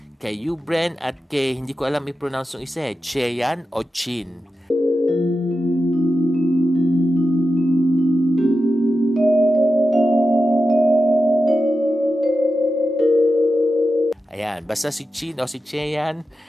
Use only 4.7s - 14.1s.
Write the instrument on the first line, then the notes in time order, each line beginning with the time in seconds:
vibraphone
Already playing: C#4 F4 G#4 A#4 C5
5.08 F3 F4
5.51 C4
5.93 D#4
6.34 C4
6.75 F3
7.17 D#4
7.57 C4
7.98 D#4
8.38 A#3 C#4 F4 G4
9.16 D#5
9.55 C#5
9.93 A#3 C#4 F4 F5
10.70 D#5
11.47 D#4 F4 C#5
12.23 C5
12.99 D#4 F4 A#4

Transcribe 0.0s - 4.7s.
kay Ubren at kay hindi ko alam i-pronounce yung isa eh, Cheyan o Chin.